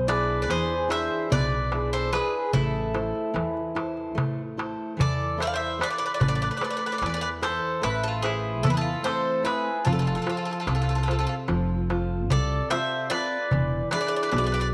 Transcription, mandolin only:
0.09 B4
0.43 B4
0.50 G#4
0.90 C5
1.33 B4
1.94 A4
2.15 G#4
2.54 E4
5.01 A4
5.42 C5 D5
5.54 C5
5.82 B4
5.93 B4
5.99 B4
6.06 B4
6.14 B4
6.20 B4
6.28 B4
6.35 B4
6.44 B4
6.51 B4
6.57 B4
6.64 B4
6.73 B4
6.79 B4
6.86 B4
6.94 B4
7.03 B4
7.10 B4
7.17 B4
7.23 B4
7.44 A4
7.84 E4
8.08 F4
8.25 E4
8.66 E4
8.74 G#4
8.81 F4
9.07 A4
9.47 G#4
9.87 F4
9.95 F4
10.02 F4
10.08 F4
10.17 F4
10.24 F4
10.30 F4
10.38 F4
10.47 F4
10.51 F4
10.61 F4
10.68 F4
10.76 F4
10.83 F4
10.91 F4
10.98 F4
11.06 F4
11.13 F4
11.20 F4
11.29 F4
12.30 A4
12.70 C5
13.11 B4
13.91 B4
13.98 B4
14.07 B4
14.16 B4
14.23 B4
14.29 B4
14.36 B4
14.44 B4
14.52 B4
14.60 B4

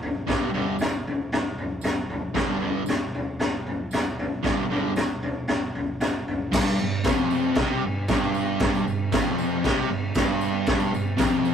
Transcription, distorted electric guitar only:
0.27 G2 D3 G3
0.54 G2 D3 G3
2.34 G2 D3 G3
2.58 G2 D3 G3
4.43 G2 D3 G3
4.70 G2 D3 G3
6.51 G2
6.81 G2
7.04 F2
7.58 C3
7.84 G2
8.09 G2
8.62 G2
8.87 G2
9.12 F2
9.64 C3
9.89 G2
10.18 G2
10.69 G2
10.94 G2
11.17 F2

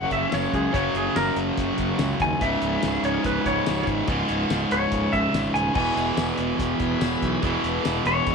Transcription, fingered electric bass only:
0.10 F#1
0.33 F#1
0.53 C#2
0.74 F#1
0.94 F#1
1.16 F#1
1.36 F#1
1.57 F#1
1.78 F#1
1.99 C#2
2.20 D#2
2.41 C#1
2.62 C#1
2.83 C#1
3.03 C#1
3.24 C#1
3.45 C#1
3.68 C#1
3.87 G#1
4.08 C#1
4.30 C#1
4.50 C#1
4.72 C#1
4.93 C#1
5.12 C#1
5.34 G#1
5.54 D#1
5.75 E1
5.97 E1
6.17 E1
6.38 E1
6.59 E1
6.80 E1
7.01 E1
7.22 B1
7.42 E1
7.64 E1
7.86 E1
8.06 E1
8.27 E1

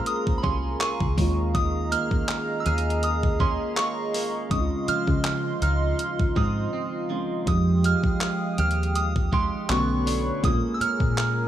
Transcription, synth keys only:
Already playing: G#3 A#3 C4 C#4 F4
1.17 D#3 G#3 A#3 C#4
1.21 F4
4.50 D#3 G#3 C4 C#4
4.54 D#4
4.60 F4
7.10 D#3 G#3 C4 C#4 F4
7.45 F3 G#3 C4 D#4
7.49 G4
9.69 D3 A3 B3 C#4 F#4
10.42 G#3 A#3 C4 C#4
10.46 F4

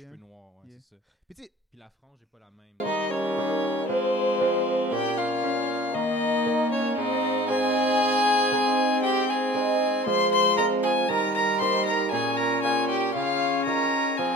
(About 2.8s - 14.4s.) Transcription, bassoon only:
2.86 D#3
3.89 F3
4.93 A#2
5.94 D#3
6.98 G#2
10.06 F3
11.09 D#3
12.12 A#2
13.15 C#3
13.67 D#3
14.18 F3

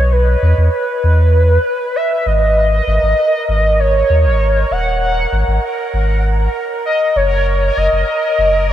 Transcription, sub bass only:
Already playing: B1
0.43 E2
0.58 E2
1.04 E2
2.26 G#1
2.87 G#1
3.03 G#1
3.49 G#1
4.10 D#2
4.25 G#1
4.71 D#1
5.32 G#1
5.48 G#1
5.94 G#1
7.16 F#1
7.77 F#1
7.93 F#1
8.39 F#1

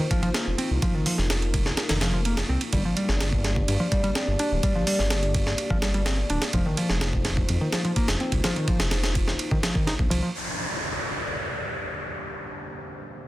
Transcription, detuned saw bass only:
0.47 F1
0.71 C2
1.18 F1
1.90 F1
2.49 C2
2.73 G1
3.09 G1
3.68 G2
4.28 G1
4.52 D1
4.99 G1
5.71 G1
6.30 D1
6.54 F1
6.90 F1
7.49 F2
8.09 F1
8.32 C2
8.80 F1
9.99 A#1
10.11 C2

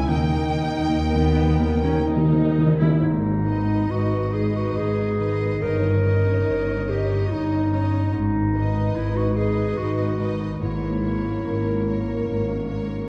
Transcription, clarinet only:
3.01 D#4
3.90 F#4
4.34 G#4
4.56 F#4
4.77 G#4
5.62 A#4
6.89 G4
7.32 D#4
8.13 D#4
8.95 E4
9.16 F#4
9.36 G#4
9.78 F#4
10.61 E4

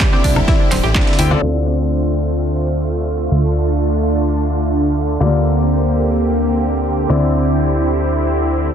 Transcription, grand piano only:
0.13 D3 C4 E4 G4 D5
0.48 D3 C4 E4 G4 D5
0.95 D3 C4 E4 G4 D5
1.19 D3 C4 E4 G4 G5
1.31 D3 C4 F4 A4 D5
1.42 D3 C4 F4 A4
5.20 D3 A#3 F4 G4 D5
7.09 D3 C4 E4 G4 D5

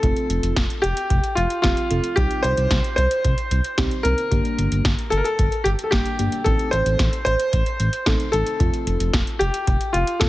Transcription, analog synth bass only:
0.03 F1
0.30 F1
0.43 F1
0.56 F1
0.83 F1
1.10 F1
1.37 F1
1.64 F1
1.90 F1
2.17 C2
2.44 C2
2.57 C2
2.71 C2
2.98 C2
3.25 C2
3.51 C2
3.78 C2
4.05 C2
4.31 G1
4.58 G1
4.72 G1
4.85 G1
5.12 G1
5.39 G1
5.65 G1
5.92 G1
6.19 G1
6.46 A1
6.73 A1
6.86 A1
6.99 A1
7.26 A1
7.53 A1
7.80 A1
8.07 A1
8.33 A1
8.60 F1
8.87 F1
9.00 F1
9.14 F1
9.41 F1
9.67 F1
9.94 F1
10.21 F1

